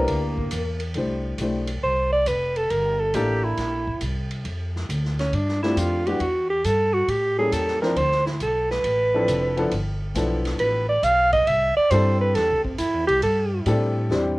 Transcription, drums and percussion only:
0.08 ride medium
0.38 kick medium
0.51 hi-hat pedal medium
0.51 ride medium
0.80 ride soft
0.94 ride medium
1.38 hi-hat pedal soft
1.38 ride medium
1.67 ride medium
2.26 hi-hat pedal medium
2.26 ride medium
2.56 ride soft
2.70 ride medium
3.13 hi-hat pedal medium
3.13 ride medium
3.57 snare soft
3.57 ride medium
3.87 kick medium
4.01 hi-hat pedal medium
4.01 ride medium
4.31 ride soft
4.45 ride medium
4.76 snare soft
4.90 hi-hat pedal medium
4.90 ride medium
5.05 snare soft
5.19 snare soft
5.19 ride soft
5.33 ride medium
5.48 snare soft
5.63 snare soft
5.77 hi-hat pedal medium
5.77 ride medium
6.07 ride soft
6.20 ride medium
6.64 hi-hat pedal medium
6.64 ride medium
7.08 ride medium
7.52 hi-hat pedal medium
7.52 ride medium
7.67 snare soft
7.83 snare soft
7.96 ride medium
8.12 snare soft
8.26 snare soft
8.40 hi-hat pedal soft
8.40 ride medium
8.70 snare soft
8.84 ride medium
9.28 hi-hat pedal medium
9.28 ride medium
9.57 ride soft
9.72 ride medium
10.15 hi-hat pedal medium
10.15 ride medium
10.45 snare soft
10.45 ride soft
10.59 ride medium
11.03 hi-hat pedal medium
11.03 ride medium
11.33 kick medium
11.33 ride medium
11.47 ride medium
11.91 hi-hat pedal medium
11.91 ride medium
12.35 snare soft
12.35 ride medium
12.65 kick medium
12.78 hi-hat pedal medium
12.78 ride medium
13.08 ride medium
13.22 ride medium
13.66 hi-hat pedal soft
13.66 ride medium
14.11 snare soft

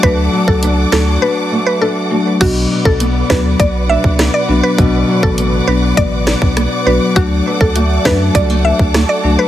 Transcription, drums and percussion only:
0.03 kick loud
0.03 closed hi-hat medium
0.48 kick loud
0.63 closed hi-hat medium
0.92 cross-stick loud
0.92 snare loud
2.41 kick loud
2.41 closed hi-hat medium
2.41 crash loud
2.85 kick loud
3.00 closed hi-hat medium
3.30 kick medium
3.30 cross-stick loud
3.30 snare loud
3.60 kick loud
3.60 closed hi-hat medium
4.04 kick medium
4.19 cross-stick medium
4.19 snare loud
4.19 closed hi-hat medium
4.78 kick loud
4.78 closed hi-hat medium
5.23 kick loud
5.38 closed hi-hat medium
5.97 kick loud
5.97 closed hi-hat medium
6.27 cross-stick medium
6.27 snare loud
6.42 kick medium
6.57 cross-stick medium
6.57 closed hi-hat medium
7.16 kick loud
7.16 closed hi-hat medium
7.61 kick loud
7.76 closed hi-hat medium
8.05 kick loud
8.05 cross-stick loud
8.05 snare loud
8.35 kick loud
8.35 closed hi-hat medium
8.79 kick medium
8.94 cross-stick loud
8.94 cross-stick medium
8.94 snare loud
8.94 closed hi-hat medium

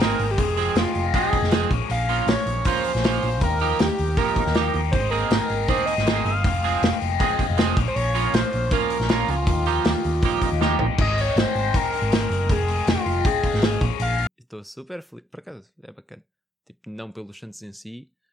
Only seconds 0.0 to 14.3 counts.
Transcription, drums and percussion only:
0.00 snare loud
0.00 open hi-hat medium
0.19 open hi-hat medium
0.38 kick loud
0.38 open hi-hat medium
0.57 open hi-hat soft
0.76 snare loud
0.76 open hi-hat medium
0.95 open hi-hat soft
1.14 kick loud
1.14 open hi-hat medium
1.33 kick medium
1.33 open hi-hat soft
1.44 snare soft
1.51 snare loud
1.51 open hi-hat medium
1.71 kick loud
1.71 open hi-hat soft
1.90 open hi-hat medium
2.09 open hi-hat soft
2.28 snare loud
2.28 open hi-hat medium
2.47 open hi-hat soft
2.65 kick loud
2.65 open hi-hat medium
2.85 open hi-hat soft
2.95 snare soft
3.04 snare loud
3.04 open hi-hat medium
3.23 open hi-hat medium
3.41 kick loud
3.41 open hi-hat medium
3.60 open hi-hat soft
3.79 snare loud
3.79 open hi-hat medium
3.98 open hi-hat medium
4.17 kick medium
4.17 open hi-hat medium
4.36 kick medium
4.36 open hi-hat soft
4.46 snare soft
4.55 snare loud
4.55 open hi-hat medium
4.74 open hi-hat soft
4.93 kick loud
4.93 open hi-hat medium
5.12 open hi-hat soft
5.31 snare loud
5.31 open hi-hat medium
5.50 open hi-hat soft
5.68 kick medium
5.68 open hi-hat medium
5.87 open hi-hat medium
5.98 snare soft
6.07 snare loud
6.07 open hi-hat medium
6.26 open hi-hat soft
6.44 kick loud
6.44 open hi-hat medium
6.64 open hi-hat soft
6.83 snare loud
6.83 open hi-hat medium
7.01 open hi-hat soft
7.20 kick loud
7.20 open hi-hat medium
7.39 kick medium
7.39 open hi-hat soft
7.58 snare loud
7.58 open hi-hat medium
7.77 kick loud
7.77 open hi-hat medium
7.96 open hi-hat medium
8.15 open hi-hat soft
8.34 snare loud
8.34 open hi-hat medium
8.53 open hi-hat soft
8.71 kick loud
8.71 open hi-hat medium
8.90 open hi-hat medium
9.01 snare soft
9.09 snare loud
9.09 open hi-hat medium
9.28 open hi-hat soft
9.47 kick loud
9.47 open hi-hat medium
9.66 open hi-hat soft
9.85 snare loud
9.85 open hi-hat medium
10.04 open hi-hat soft
10.22 kick loud
10.22 open hi-hat medium
10.41 kick medium
10.41 open hi-hat medium
10.61 snare medium
10.79 floor tom medium
10.98 kick loud
10.98 crash medium
11.18 open hi-hat soft
11.37 snare loud
11.37 open hi-hat medium
11.56 open hi-hat soft
11.74 kick loud
11.74 open hi-hat medium
11.94 open hi-hat soft
12.12 snare loud
12.12 open hi-hat medium
12.32 open hi-hat medium
12.49 kick loud
12.49 open hi-hat medium
12.68 open hi-hat soft
12.87 snare loud
12.87 open hi-hat medium
13.06 open hi-hat soft
13.25 kick loud
13.25 open hi-hat medium
13.43 kick medium
13.43 open hi-hat medium
13.54 snare soft
13.62 snare loud
13.62 open hi-hat medium
13.81 kick loud
13.81 open hi-hat soft
14.00 open hi-hat medium
14.18 open hi-hat soft

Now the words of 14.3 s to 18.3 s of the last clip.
Estou super feliz. Por acaso, é bacana. Tipo, não pelos santos em si,